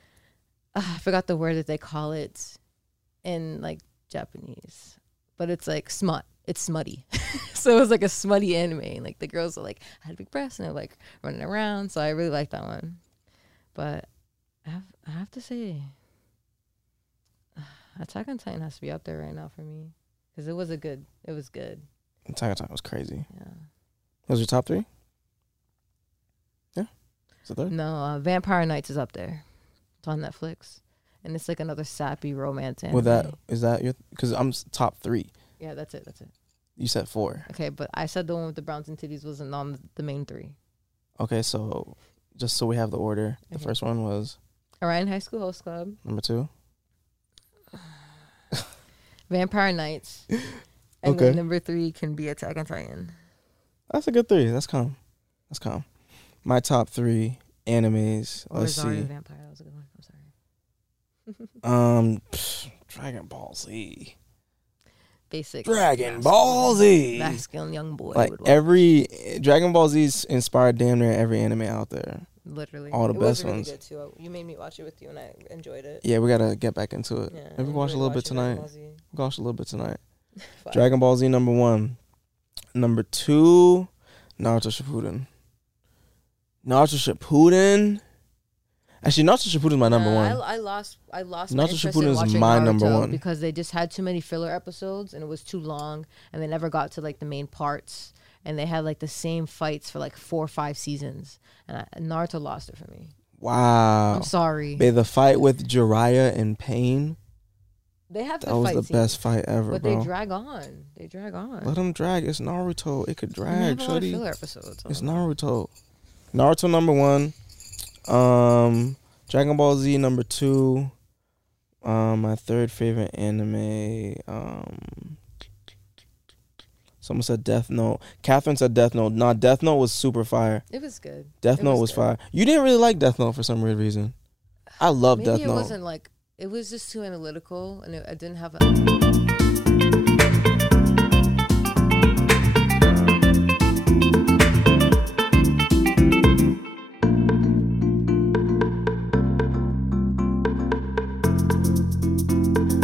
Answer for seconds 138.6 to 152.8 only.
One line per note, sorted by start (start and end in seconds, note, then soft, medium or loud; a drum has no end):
138.61 138.91 A#1 loud
138.61 138.98 A3 medium
138.61 138.98 A#3 medium
138.61 138.98 D4 medium
138.61 138.98 F4 loud
138.61 138.69 D5 medium
138.61 kick loud
138.61 cross-stick loud
138.61 shaker medium
138.75 shaker medium
138.87 138.96 C5 medium
138.87 cross-stick medium
138.87 high conga medium
138.87 shaker medium
139.01 139.30 A#1 loud
139.01 139.16 A3 medium
139.01 139.16 A#3 medium
139.01 139.16 D4 medium
139.01 139.17 F4 medium
139.01 139.09 D5 medium
139.01 kick loud
139.01 shaker medium
139.13 shaker medium
139.29 139.40 A#4 medium
139.29 shaker medium
139.39 139.57 A3 medium
139.39 139.57 A#3 medium
139.39 139.57 D4 medium
139.39 139.57 F4 medium
139.39 139.48 A4 medium
139.39 kick medium
139.39 mid tom medium
139.39 open hi-hat medium
139.39 high conga medium
139.39 shaker medium
139.56 shaker loud
139.66 139.97 A1 medium
139.66 140.03 A3 medium
139.66 140.03 A#3 medium
139.66 140.03 D4 medium
139.66 140.04 F4 loud
139.66 kick medium
139.66 low conga medium
139.66 shaker medium
139.81 139.87 C5 medium
139.81 shaker medium
139.92 cross-stick medium
139.92 high conga loud
139.92 shaker medium
140.07 140.16 A#1 medium
140.07 140.22 A3 medium
140.07 140.22 A#3 medium
140.07 140.22 D4 medium
140.07 140.22 F4 medium
140.07 140.14 A#4 medium
140.07 high conga medium
140.07 shaker loud
140.19 140.39 A1 loud
140.19 140.27 D5 medium
140.19 kick medium
140.19 cross-stick loud
140.19 clap loud
140.19 shaker medium
140.33 mid tom medium
140.33 shaker medium
140.45 140.65 A#1 medium
140.45 140.53 C5 medium
140.45 cross-stick medium
140.45 high conga medium
140.45 low conga medium
140.45 shaker medium
140.60 140.66 D5 medium
140.60 shaker loud
140.71 141.02 C2 loud
140.71 141.09 G3 loud
140.71 141.09 A#3 medium
140.71 141.09 C4 medium
140.71 141.09 F4 loud
140.71 kick loud
140.71 cross-stick medium
140.71 shaker medium
140.86 shaker medium
140.98 141.06 A#4 medium
140.98 cross-stick medium
140.98 high conga medium
140.98 shaker medium
141.12 141.41 C2 loud
141.12 141.27 G3 medium
141.12 141.27 A#3 medium
141.12 141.27 C4 medium
141.12 141.27 F4 medium
141.12 141.19 C5 medium
141.12 kick loud
141.12 shaker medium
141.23 shaker medium
141.39 141.45 A4 medium
141.39 shaker soft
141.49 141.67 G3 medium
141.49 141.67 A#3 medium
141.49 141.67 C4 medium
141.49 141.67 F4 medium
141.49 kick medium
141.49 mid tom medium
141.49 open hi-hat medium
141.49 high conga medium
141.49 shaker soft
141.65 141.72 G4 medium
141.65 shaker loud
141.76 142.07 A#1 loud
141.76 142.14 G3 loud
141.76 142.14 A#3 medium
141.76 142.14 C4 medium
141.76 142.14 F4 loud
141.76 kick medium
141.76 low conga medium
141.76 shaker medium
141.91 142.03 A4 medium
141.91 shaker medium
142.02 142.11 A#4 medium
142.02 kick loud
142.02 cross-stick loud
142.02 high conga medium
142.02 shaker medium
142.17 142.26 C2 medium
142.17 142.32 G3 medium
142.17 142.32 A#3 medium
142.17 142.32 C4 medium
142.17 142.32 F4 medium
142.17 high conga medium
142.17 shaker loud
142.29 142.49 C2 loud
142.29 142.37 C5 medium
142.29 cross-stick loud
142.29 clap loud
142.29 shaker medium
142.44 mid tom loud
142.44 shaker medium
142.56 142.83 C2 medium
142.56 142.64 A#4 medium
142.56 cross-stick loud
142.56 high conga medium
142.56 low conga medium
142.56 shaker medium
142.70 142.77 G4 medium
142.70 shaker loud
142.81 143.12 F2 loud
142.81 143.19 F3 medium
142.81 143.19 A3 medium
142.81 143.19 C4 medium
142.81 143.19 E4 loud
142.81 142.90 D5 medium
142.81 kick loud
142.81 cross-stick loud
142.81 shaker medium
142.96 shaker medium
143.08 143.16 C5 medium
143.08 cross-stick medium
143.08 high conga medium
143.08 shaker medium
143.22 143.51 F2 medium
143.22 143.37 F3 medium
143.22 143.37 A3 medium
143.22 143.37 C4 medium
143.22 143.38 E4 medium
143.22 143.29 D5 medium
143.22 kick loud
143.22 shaker medium
143.34 shaker medium
143.49 143.56 C5 medium
143.49 shaker medium
143.60 143.78 F3 medium
143.60 143.78 A3 medium
143.60 143.78 C4 medium
143.60 143.78 E4 medium
143.60 143.69 A4 medium
143.60 kick medium
143.60 mid tom medium
143.60 open hi-hat medium
143.60 high conga medium
143.60 shaker soft
143.76 shaker loud
143.87 144.18 E2 loud
143.87 144.24 A3 medium
143.87 144.24 C4 medium
143.87 144.25 E4 loud
143.87 144.24 F4 medium
143.87 kick medium
143.87 low conga medium
143.87 shaker medium
144.02 144.08 C5 medium
144.02 shaker medium
144.13 cross-stick loud
144.13 high conga medium
144.13 shaker medium
144.27 144.37 F2 medium
144.27 144.42 F3 medium
144.27 144.43 A3 medium
144.27 144.43 C4 medium
144.27 144.43 E4 medium
144.27 144.35 A4 medium
144.27 high conga medium
144.27 shaker loud
144.40 144.59 E2 medium
144.40 144.48 D5 medium
144.40 kick medium
144.40 cross-stick loud
144.40 clap loud
144.40 shaker medium
144.54 mid tom loud
144.54 shaker medium
144.66 144.86 D2 loud
144.66 144.90 F3 loud
144.66 144.90 G3 medium
144.66 144.90 C4 medium
144.66 144.91 E4 loud
144.66 144.74 C5 medium
144.66 cross-stick loud
144.66 high conga medium
144.66 low conga medium
144.66 shaker medium
144.80 144.87 D5 medium
144.80 shaker loud
144.92 kick loud
144.92 cross-stick medium
144.92 shaker medium
145.07 shaker medium
145.18 145.27 A4 medium
145.18 cross-stick medium
145.18 high conga medium
145.18 shaker medium
145.33 145.62 D2 loud
145.33 145.48 F3 medium
145.33 145.48 G3 medium
145.33 145.48 C4 medium
145.33 145.48 E4 medium
145.33 145.40 C5 medium
145.33 kick loud
145.33 shaker medium
145.44 shaker medium
145.59 145.66 A4 medium
145.59 shaker medium
145.70 145.88 F3 medium
145.70 145.88 G3 medium
145.70 145.88 C4 medium
145.70 145.88 E4 medium
145.70 kick medium
145.70 open hi-hat medium
145.70 high conga medium
145.70 shaker medium
145.86 145.92 G4 medium
145.86 shaker loud
145.97 146.08 D2 medium
145.97 146.35 F3 loud
145.97 146.35 G3 medium
145.97 146.35 C4 medium
145.97 146.35 E4 loud
145.97 kick medium
145.97 low conga medium
145.97 shaker medium
146.12 146.19 A4 medium
146.12 shaker medium
146.23 146.35 C2 medium
146.23 146.32 C5 medium
146.23 kick medium
146.23 cross-stick medium
146.23 high conga medium
146.23 shaker medium
146.38 146.47 D2 medium
146.38 146.50 F3 medium
146.38 146.50 G3 medium
146.38 146.50 C4 medium
146.38 146.50 E4 medium
146.38 high conga medium
146.38 shaker loud
147.02 149.09 A#1 medium
147.02 147.40 A3 medium
147.02 147.40 A#3 medium
147.02 147.40 D4 medium
147.02 147.40 F4 loud
147.02 cross-stick medium
147.29 cross-stick medium
147.43 147.58 A3 medium
147.43 147.58 A#3 medium
147.43 147.58 D4 medium
147.43 147.59 F4 medium
147.82 147.99 A3 medium
147.82 147.99 A#3 medium
147.82 147.99 D4 medium
147.82 147.99 F4 medium
148.08 148.45 A3 medium
148.08 148.45 A#3 medium
148.08 148.46 D4 medium
148.08 148.46 F4 loud
148.35 cross-stick medium
148.49 148.64 A3 medium
148.49 148.64 A#3 medium
148.49 148.64 D4 medium
148.49 148.64 F4 medium
148.61 cross-stick medium
148.87 cross-stick medium
149.13 151.20 C2 medium
149.13 149.51 G3 medium
149.13 149.51 A#3 medium
149.13 149.51 C4 medium
149.13 149.51 F4 medium
149.13 cross-stick medium
149.39 cross-stick medium
149.54 149.69 G3 medium
149.54 149.69 A#3 medium
149.54 149.69 C4 medium
149.54 149.69 F4 medium
149.92 150.09 G3 medium
149.92 150.09 A#3 medium
149.92 150.09 C4 medium
149.92 150.09 F4 medium
150.18 150.56 G3 medium
150.18 150.56 A#3 medium
150.18 150.56 C4 medium
150.18 150.56 F4 loud
150.45 cross-stick medium
150.59 150.74 G3 medium
150.59 150.74 A#3 medium
150.59 150.74 C4 medium
150.59 150.74 F4 medium
150.72 cross-stick medium
150.98 cross-stick medium
151.23 152.83 F1 medium
151.23 151.61 F3 medium
151.23 151.61 A3 medium
151.23 151.61 C4 medium
151.23 151.61 E4 loud
151.23 cross-stick medium
151.23 shaker medium
151.38 shaker medium
151.50 cross-stick medium
151.50 shaker medium
151.64 151.79 F3 medium
151.64 151.79 A3 medium
151.64 151.79 C4 medium
151.64 151.80 E4 medium
151.64 shaker medium
151.76 shaker medium
151.92 shaker soft
152.02 152.20 F3 medium
152.02 152.20 A3 medium
152.02 152.20 C4 medium
152.02 152.20 E4 medium
152.02 shaker soft
152.18 shaker medium
152.29 152.66 F3 medium
152.29 152.66 A3 medium
152.29 152.66 C4 medium
152.29 152.67 E4 loud
152.29 shaker medium
152.44 shaker soft
152.55 cross-stick medium
152.55 shaker soft
152.69 152.83 F3 medium
152.69 152.83 A3 medium
152.69 152.83 C4 medium
152.69 152.83 E4 medium
152.69 shaker medium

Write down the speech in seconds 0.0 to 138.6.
ah, I forgot the word that they call it in like Japanese, but it's like smut. It's smutty. so it was like a smutty anime. And like the girls are like I had big breasts and they're like running around. So I really like that one. But I have, I have to say, Attack on Titan has to be up there right now for me because it was a good. It was good. Attack on Titan was crazy. Yeah. Was your top three? Is it third? No, uh, Vampire Knights is up there. It's on Netflix, and it's like another sappy romance anime. With that, is that your? Because I'm s- top three. Yeah, that's it. That's it. You said four. Okay, but I said the one with the browns and titties wasn't on the main three. Okay, so just so we have the order, the Okay. first one was Ouran High School Host Club, number two. Vampire Knights, and Okay. then number three can be Attack on Titan. That's a good three. That's calm. That's calm. My top three animes. Or Let's Zarya see. Vampire. That was a good one. I'm sorry. um, pff, Dragon Ball Z. Basic Dragon masculine- Ball Z. masculine young boy. Like would every Dragon Ball Z's inspired damn near every anime out there. literally all the it best was really ones. Good too. You made me watch it with you, and I enjoyed it. Yeah, we gotta get back into it. Yeah, Maybe I watch a enjoyed little bit tonight. Ball Z. Watch a little bit tonight. Dragon Ball Z number one. Number two, Naruto Shippuden. Naruto Shippuden. Actually, Naruto Shippuden is my number Nah, one. I, I lost. I lost. Naruto Shippuden in is my number one. because they just had too many filler episodes and it was too long, and they never got to like the main parts, and they had like the same fights for like four or five seasons, and I, Naruto lost it for me. wow. I'm sorry. Babe, the fight with Jiraiya and Pain. They have That the was fight the scenes, best fight ever, but bro. they drag on. They drag on. Let them drag. It's Naruto. It could And they drag, have a lot of filler episodes. It's Naruto. Naruto number one. Um, Dragon Ball Z number two. Um, my third favorite anime. Um, someone said Death Note. Catherine said Death Note. Nah, Death Note was super fire. It was good. Death It Note was was fire. You didn't really like Death Note for some weird reason. I love Maybe Death it Note. wasn't like it was just too analytical, and it, I didn't have.